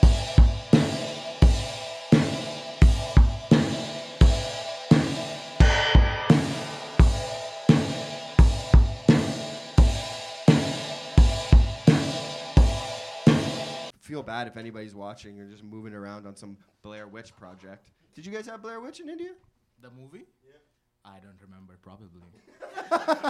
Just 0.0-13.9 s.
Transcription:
\new DrumStaff \with { instrumentName = "Drums" } \drummode { \time 4/4 \tempo 4 = 86 <hho bd>8 bd8 <hho sn>4 <hho bd>4 <hho sn>4 | <hho bd>8 bd8 <hho sn>4 <hho bd>4 <hho sn>4 | <cymc bd>8 bd8 <hho sn>4 <hho bd>4 <hho sn>4 | <hho bd>8 bd8 <hho sn>4 <hho bd>4 <hho sn>4 |
<hho bd>8 bd8 <hho sn>4 <hho bd>4 <hho sn>4 | }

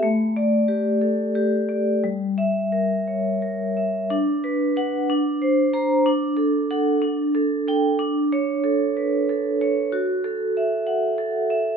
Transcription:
\new Staff \with { instrumentName = "Vibraphone" } { \time 6/8 \key d \major \tempo 4. = 62 << { r8 d''4 r4. | r8 e''4 r4. | r4 fis''8 r4 bes''8 | r4 fis''8 r4 g''8 |
r8 cis''4 r4. | r4. fis''8 r4 | } \\ { a4 g'8 a'8 g'8 d''8 | g4 bes'8 cis''8 bes'8 e''8 | d'8 b'8 b'8 d'8 c''8 c''8 | d'8 a'8 a'8 d'8 a'8 a'8 |
d'4 a'8 b'8 a'8 cis''8 | fis'8 a'8 e''4 a'8 e''8 | } >> }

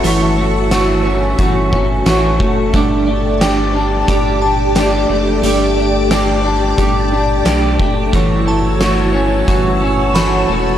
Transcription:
<<
  \new Staff \with { instrumentName = "Synth bell" } { \time 4/4 \key a \mixolydian \tempo 4 = 89 a''8 r2. r8 | r4 g''4. a''4. | r1 | r8 a''4. r4 b''4 | }
  \new Staff \with { instrumentName = "String machine" } { \time 4/4 \key a \mixolydian << { <fis' e'' cis'''>1 | <g' d'' d'''>1~ | <g' d'' d'''>1 | <fis' cis'' e'''>1 | } \\ { a''1~ | a''1~ | a''1 | a''1 | } >> }
  \new Staff \with { instrumentName = "Clean electric guitar" } { \time 4/4 \key a \mixolydian <e g a fis' cis''>8 <a fis' cis''>8 <e a fis' cis''>8 <a fis' cis''>8 <e g a fis' cis''>8 <a fis' cis''>8 <e a fis' cis''>8 <a fis' cis''>8 | <g a d' g' d''>8 <d' g' d''>8 <a d' g' d''>8 <d' g' d''>8 <g a d' g' d''>8 <d' g' d''>8 <a d' g' d''>8 <d' g' d''>8 | <g a d' g' d''>8 <d' g' d''>8 <a d' g' d''>8 <d' g' d''>8 <g a d' g' d''>8 <d' g' d''>8 <a d' g' d''>8 <d' g' d''>8 | <e g a fis' cis''>8 <a fis' cis''>8 <e a fis' cis''>8 <a fis' cis''>8 <e g a fis' cis''>8 <a fis' cis''>8 <e a fis' cis''>8 <a fis' cis''>8 | }
  \new Staff \with { instrumentName = "Clean electric guitar" } { \time 4/4 \key a \mixolydian <e a cis' fis'>8 a8 fis'8 cis'8 fis'8 cis'8 fis'8 a8 | a8 a8 g'8 d'8 g'8 d'8 g'8 a8 | a8 a8 g'8 d'8 g'8 d'8 g'8 a8 | e8 a8 fis'8 cis'8 fis'8 cis'8 fis'8 a8 | }
  \new Staff \with { instrumentName = "Sub bass" } { \clef bass \time 4/4 \key a \mixolydian g,,2 g,,4 a,,8 fis,,8 | g,,2 g,,4. fis,,8 | g,,2 g,,4 b,,8 fis,,8 | g,,2 g,,4. e,,8 | }
  \new DrumStaff \with { instrumentName = "Drums" } \drummode { \time 4/4 hh4 <hh sn tamb>4 <hh bd>8 bd8 <hh sn tamb>8 bd8 | <hh bd>4 <hh sn tamb>4 <hh bd>4 <hh sn tamb>4 | hh4 <hh sn tamb>4 <hh bd>4 <hh sn tamb>8 bd8 | <hh bd>4 <hh sn tamb>4 <hh bd>4 <hh sn tamb>4 | }
>>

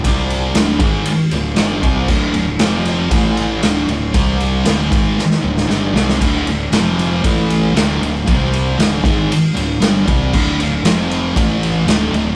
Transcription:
<<
  \new Staff \with { instrumentName = "Distorted electric guitar" } { \clef bass \time 4/4 \key d \minor \tempo 4 = 116 <c g c'>4 <d, a, d>8 <gis, ees gis>8 r8 <d, a,>8 <g, d g>8 <c g c'>8 | <d, a, d>8 <d, a,>8 <f, c f>4 <a, e a>4 <d, a, d>8 <d, a,>8 | <c g c'>4 <d, a, d>8 <gis, ees gis>8 r8 <d, a,>8 <g, d g>8 <c g c'>8 | <d, a, d>8 <d, a,>8 <f, c f>4 <a, e a>4 <d, a, d>8 <d, a,>8 |
<c g c'>4 <d, a, d>8 <gis, ees gis>8 r8 <d, a,>8 <g, d g>8 <c g c'>8 | <d, a, d>8 <d, a,>8 <f, c f>4 <a, e a>4 <d, a, d>8 <d, a,>8 | }
  \new Staff \with { instrumentName = "Picked electric bass" } { \clef bass \time 4/4 \key d \minor c,4 d,,8 gis,,8 r8 d,,8 g,,8 c,8 | d,,8 d,,8 f,,4 a,,4 d,,8 d,,8 | c,4 d,,8 gis,,8 r8 d,,8 g,,8 c,8 | d,,8 d,,8 f,,4 a,,4 d,,8 d,,8 |
c,4 d,,8 gis,,8 r8 d,,8 g,,8 c,8 | d,,8 d,,8 f,,4 a,,4 d,,8 d,,8 | }
  \new DrumStaff \with { instrumentName = "Drums" } \drummode { \time 4/4 <bd cymr>8 cymr8 <cymr sn>8 <bd cymr>8 cymr8 cymr8 <cymr sn>8 <bd cymr>8 | <cymc bd>8 cymr8 <cymr sn>8 <cymr sn>8 <bd cymr>8 cymr8 <cymr sn>8 cymr8 | <bd cymr>8 cymr8 <cymr sn>8 <bd cymr>8 sn16 sn8 sn16 sn8 sn16 sn16 | <cymc bd cymr>8 cymr8 <cymr sn>8 <cymr sn>8 <bd cymr>8 cymr8 <cymr sn>8 cymr8 |
<bd cymr>8 cymr8 <cymr sn>8 <bd cymr>8 cymr8 cymr8 <cymr sn>8 <bd cymr>8 | <cymc bd>8 cymr8 <cymr sn>8 cymr8 <bd cymr>8 cymr8 <cymr sn>8 cymr8 | }
>>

